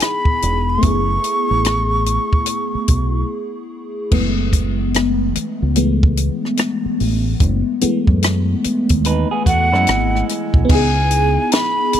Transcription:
Already playing: B3 D#4 E4 G#4
0.00 B5, cross-stick, closed hi-hat
0.25 kick
0.42 E1, closed hi-hat
0.70 C#6
0.78 A3 B3
0.83 F#1 E4, kick, closed hi-hat
0.88 G#4
1.24 closed hi-hat
1.51 A1
1.65 cross-stick, closed hi-hat
2.06 closed hi-hat
2.33 kick
2.46 closed hi-hat
2.75 muted fingered electric bass stroke
2.88 B1, kick, closed hi-hat
4.11 F#1 E3 G#3 A3 B3, kick, crash
4.53 kick, closed hi-hat
4.94 cross-stick, closed hi-hat
5.36 muted fingered electric bass stroke, closed hi-hat
5.62 C#2
5.76 E3 G#3 A3 B3, closed hi-hat
6.03 kick
6.17 closed hi-hat
6.45 cross-stick
6.57 cross-stick, closed hi-hat
6.86 muted fingered electric bass stroke
7.00 A1, open hi-hat
7.40 F#1, kick, closed hi-hat
7.81 E3 G#3 A3 B3, muted fingered electric bass stroke, closed hi-hat
8.07 F#2, kick
8.23 cross-stick, closed hi-hat
8.64 muted fingered electric bass stroke, closed hi-hat
8.89 D#2, kick, closed hi-hat
9.05 D#4 B4, closed hi-hat
9.31 B3 G#4
9.46 E2 A3 F#4 F#5, kick, closed hi-hat
9.72 F#2 G#3 E4, cross-stick
9.87 G#1, cross-stick, closed hi-hat
10.15 cross-stick
10.29 cross-stick, closed hi-hat
10.54 B1, kick
10.65 B3 D#4
10.69 C#2 E4 G#5, kick, crash
10.75 G#4
11.11 closed hi-hat
11.52 B5, snare, closed hi-hat
11.93 muted fingered electric bass stroke, closed hi-hat

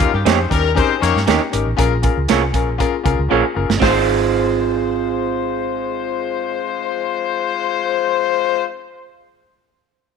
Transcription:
Already playing: C#3 A#3 F4
0.00 C#4 D#4 G4 A#4, kick, closed hi-hat
0.14 G2 D#3 C#4 G4
0.24 F2 A#3 C4 C#4 D#4 G4 G#4 C5 C#5, snare, closed hi-hat
0.49 D#2 G3 C#4 D#4 G4 A#4, kick, closed hi-hat
0.75 C4 C#4 D#4 G4 G#4 A#4 C5, kick, closed hi-hat
1.00 F2 A#3 C#4 D#4 G4 A#4 C#5, closed hi-hat
1.15 G2, snare
1.26 D#2 A#3 C#4 D#4 G4 A#4 C#5, snare, closed hi-hat
1.51 G#1 C#4 D#4 G4 A#4, closed hi-hat
1.67 A1
1.77 A#1 C#4 F4 G#4 A#4, kick, closed hi-hat
2.02 C#4 F4 G#4 A#4, kick, closed hi-hat
2.17 C#2
2.28 C2 A#3 C#4 F4 G#4 A#4 C#5, snare, closed hi-hat
2.53 A#1 C#4 F4 G#4 A#4, kick, closed hi-hat
2.78 C#4 F4 G#4 A#4, kick, closed hi-hat
3.03 C2 C#4 F4 G#4 A#4, kick, closed hi-hat
3.19 C#2
3.29 A#1 A#3 C#4 F4 G#4 A#4 C#5
3.54 F#1 C#4 F4 G#4 A#4
3.69 G1, snare
3.77 C4 D#4 F4
3.81 G#1 G#3 F4 G#4 C5, kick, snare, open hi-hat
3.85 C5

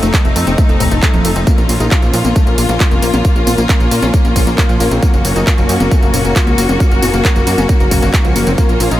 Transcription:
Already playing: A3 C4 D#4, downlifter
0.03 F1 A3, closed hi-hat, tambourine
0.14 A4, kick, clap, closed hi-hat, tambourine
0.25 F1 A3, closed hi-hat, tambourine
0.36 F2 A3, open hi-hat, ride, tambourine
0.47 F1 C4, closed hi-hat, tambourine, high conga
0.58 A3, kick, closed hi-hat, tambourine
0.69 F1 A4, closed hi-hat, tambourine
0.80 F1 A2, kick, open hi-hat, ride, tambourine
0.91 F1 A3, closed hi-hat, tambourine
1.03 A3, kick, clap, closed hi-hat, tambourine
1.14 D#1 F3, closed hi-hat, tambourine
1.25 F1 A3, open hi-hat, ride, tambourine
1.36 F1 C4, closed hi-hat, tambourine
1.47 A#3 C#4 F4, kick, closed hi-hat, tambourine
1.58 A#1 A#4, closed hi-hat, tambourine
1.69 A#1 A#2, open hi-hat, ride, tambourine
1.80 A#1 D#4, closed hi-hat, tambourine
1.91 F4, kick, clap, closed hi-hat, tambourine
2.02 A#1 F3, closed hi-hat, tambourine
2.14 A#2 F3, open hi-hat, ride, tambourine
2.25 A#1 A#3, closed hi-hat, tambourine, high conga
2.36 A3, kick, closed hi-hat, tambourine
2.47 A#1 A#3, closed hi-hat, tambourine
2.58 A#1 A#2, open hi-hat, ride, tambourine
2.69 A#1 A#3, closed hi-hat, tambourine
2.80 F4, kick, clap, closed hi-hat, tambourine
2.91 F1 A#3, closed hi-hat, tambourine
3.02 A#1 A#3, open hi-hat, ride, tambourine
3.14 A#1 A#3, closed hi-hat, tambourine, high conga
3.25 A#3, kick, closed hi-hat, tambourine
3.36 A#1 A#4, closed hi-hat, tambourine
3.47 A#1 A#2, open hi-hat, ride, tambourine, high conga
3.58 A#1 A#3, closed hi-hat, tambourine
3.69 A#4, kick, clap, closed hi-hat, tambourine
3.80 A#1 A#3, closed hi-hat, tambourine
3.91 A#2 A#3, open hi-hat, ride, tambourine
4.03 A#1 C#4, closed hi-hat, tambourine, high conga
4.14 A#3, kick, closed hi-hat, tambourine
4.25 A#1 A#4, closed hi-hat, tambourine
4.36 A#1 A#2, kick, open hi-hat, ride, tambourine
4.47 A#1 A#3, closed hi-hat, tambourine
4.58 A#3, kick, clap, closed hi-hat, tambourine
4.69 A#2 F3, closed hi-hat, tambourine
4.80 A#1 A#3, open hi-hat, ride, tambourine
4.91 A#1 C4, closed hi-hat, tambourine
5.03 A#3 F#4, kick, closed hi-hat, tambourine
5.14 F#1 A#4, closed hi-hat, tambourine
5.25 F#1 A#2, open hi-hat, ride, tambourine
5.36 F#1 D#4, closed hi-hat, tambourine
5.47 F4, kick, clap, closed hi-hat, tambourine
5.58 F#1 F3, closed hi-hat, tambourine
5.69 F#2 F3, open hi-hat, ride, tambourine
5.80 F#1 A#3, closed hi-hat, tambourine, high conga
5.91 A3, kick, closed hi-hat, tambourine
6.03 F#1 A#3, closed hi-hat, tambourine
6.14 F#1 A#2, open hi-hat, ride, tambourine
6.25 F#1 A#3, closed hi-hat, tambourine
6.36 F4, kick, clap, closed hi-hat, tambourine
6.47 C#2 A#3, closed hi-hat, tambourine
6.58 F#1 A#3, open hi-hat, ride, tambourine
6.69 F#1 A#3, closed hi-hat, tambourine, high conga
6.80 A#3, kick, closed hi-hat, tambourine
6.91 F#1 A#4, closed hi-hat, tambourine
7.02 F#1 A#2, open hi-hat, ride, tambourine, high conga
7.14 F#1 A#3, closed hi-hat, tambourine
7.25 A#4, kick, clap, closed hi-hat, tambourine
7.36 F#1 A#3, closed hi-hat, tambourine
7.47 F#2 A#3, open hi-hat, ride, tambourine
7.58 F#1 C#4, closed hi-hat, tambourine, high conga
7.69 A#3, kick, closed hi-hat, tambourine
7.80 F#1 A#4, closed hi-hat, tambourine
7.91 F#1 A#2, kick, open hi-hat, ride, tambourine
8.02 F#1 A#3, closed hi-hat, tambourine
8.14 A#3, kick, clap, closed hi-hat, tambourine
8.25 C#2 F3, closed hi-hat, tambourine
8.36 F#1 A#3, open hi-hat, ride, tambourine
8.47 F#1 C4, closed hi-hat, tambourine
8.58 A#3 F4, kick, closed hi-hat, tambourine
8.69 A#1 A#4, closed hi-hat, tambourine
8.80 A#1 A#2, open hi-hat, ride, tambourine
8.91 A#1 D#4, closed hi-hat, tambourine

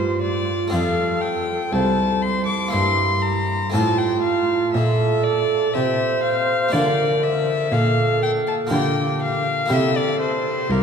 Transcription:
Already playing: G2 D4 F4 C5
0.22 D5
0.68 A3 C4 F4
0.72 F2 A4 F5
1.22 G5
1.72 C2 C5 A5
2.22 C6
2.46 D6
2.68 A#3 E4
2.73 G2 E4 C6
3.22 A#5
3.70 A3 C4 F4 A5
3.74 A2 F4
3.98 G5
4.22 F5
4.73 A#2 A4 E5
5.24 D5
5.73 C3 C5 E5
6.23 F5
6.69 A#3 D4 F4
6.73 D3 A#4 D5
7.23 E5
7.72 A#2 A4 F5
8.23 G5
8.47 A5
8.67 A#3 F4 G4
8.71 D3 G4 G5
9.22 F5
9.66 A#3 E4 G4
9.70 C3 A4 E5
9.97 D5
10.21 C5
10.70 C2 G4 A#4

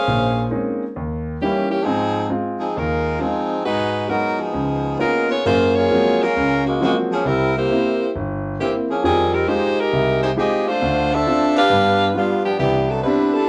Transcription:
Already playing: C#4 G#4 C5 F5
0.07 A#1 A#2
0.51 G#3 A#3 C4 C#4 D#4
0.96 D#2
1.42 E3 G3 A#3 C#4 D#4 E4 G4
1.70 E3 A#3 C#4 G4
1.82 G#2 F3 C4 D#4 G#4
1.86 C4
2.29 G#3 C4 F4
2.59 F3 C4 D#4 G#4
2.76 D#2 G#3 D#4 F4 A#4
3.20 F3 G#3 C4 D#4 F4 G#4
3.65 G#2 G#3 D#4 F#4 B4
4.09 F#3 G#3 B3 D#4 F#4 A#4
4.39 F3 B3 D#4 G#4
4.54 C#2
4.99 G#3 A#3 B3 C#4 D#4 F4 A#4
5.29 B3 F4 G#4 C#5
5.45 F#2 A#3 F4 G#4 C5
5.75 A#3 F4 G#4 C#5
5.91 F3 F#3 G#3 A#3 C4
6.22 G#3 C#4 F4 A#4
6.37 C#2
6.66 C#3 G#3 A#3 F#4
6.81 C#3 F3 F#3 G#3 A#3 C4 F#4
7.12 F3 A#3 C#4 G#4
7.25 C2 G3 C4 E4 A#4
7.56 A#3 E4 G4 C5
7.71 A#3 C4 E4
8.16 G1
8.60 E3 A#3 C4 E4 G4
8.90 F3 A#3 C#4 G#4
9.04 F2 D#3 F3 G3 C4 G#4
9.33 G3 C4 D#4 A#4
9.48 G#3 D#4 F4 G4 C5
9.79 G#3 D#4 G4 A#4
9.92 C2
10.23 G#3 D#4 G4 C5
10.36 G#3 C4 D#4 F4 G4 G#4 D#5
10.67 A3 D4 F4 C5
10.81 D2 D3
11.12 D4 A4 C5 E5
11.26 C4 D4 F4
11.56 D4 G4 B4 F5
11.69 G2 B3
12.15 G3 B3 D4 F4
12.44 F3 B3 D4 G4
12.59 C2 E3 B3 D4 G4
12.89 F#3 B3 D4 A4
13.03 G3 B3 C4 D4 E4 B4
13.33 G3 D4 E4 A4

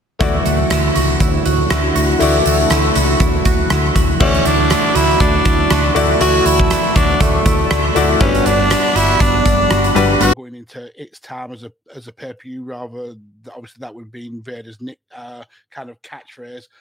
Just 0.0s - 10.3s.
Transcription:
0.19 D2 D3 E3 A3 E4 F#4 D5, kick, closed hi-hat
0.45 D2 A3, closed hi-hat
0.70 D2 E4, cross-stick, closed hi-hat
0.96 C#2 F#4, closed hi-hat
1.20 D2 E4, kick, closed hi-hat
1.45 D2 F#4, closed hi-hat
1.70 D2 E4, cross-stick, closed hi-hat
1.95 D2 F#4, closed hi-hat
2.19 D2 E3 A3 E4 F#4 D5, closed hi-hat
2.45 D2 A3, closed hi-hat
2.70 D2 E4, cross-stick, closed hi-hat
2.95 C#2 F#4, closed hi-hat
3.20 D2 E4, kick, closed hi-hat
3.45 D2 F#4, kick, closed hi-hat
3.70 D2 E4, cross-stick, closed hi-hat
3.95 D2 F#4, kick, closed hi-hat
4.20 D2 E3 A3 C#4 E4 F#4 D5 E5 A5, kick, crash
4.34 closed hi-hat
4.45 D2 D4 E4, closed hi-hat
4.70 A3, cross-stick, closed hi-hat
4.95 D2 E4 F#4, closed hi-hat
5.20 D2 A3 D4, kick, closed hi-hat
5.45 D2 E4, kick, closed hi-hat
5.70 D2 F#4, cross-stick, closed hi-hat
5.95 D2 A3 E4 F#4 D5, closed hi-hat
6.20 D2 E3 A3 E4 F#4 D5, closed hi-hat
6.45 D2 E4, closed hi-hat
6.60 kick
6.70 A3, cross-stick, closed hi-hat
6.96 D2 D4 F#4, kick, closed hi-hat
7.20 D2 A3, kick, closed hi-hat
7.46 D2 E4, kick, closed hi-hat
7.71 D2 E4, cross-stick, closed hi-hat
7.84 F#4
7.95 D2 A3 E4 F#4 D5, closed hi-hat
8.20 G1 G3 B3 C#4 D4 F#4 B4 F#5 B5, kick, closed hi-hat
8.35 closed hi-hat
8.46 G1 D4, closed hi-hat
8.70 B3, cross-stick, closed hi-hat
8.95 G1 E4 F#4, closed hi-hat
9.20 G1 B3 D4, kick, closed hi-hat
9.46 G1 D4, kick, closed hi-hat
9.70 G1 F#4, cross-stick, closed hi-hat
9.84 closed hi-hat
9.95 G1 G3 D4 F#4 B4, closed hi-hat
10.20 G1 G3 B3 D4 F#4 B4, closed hi-hat

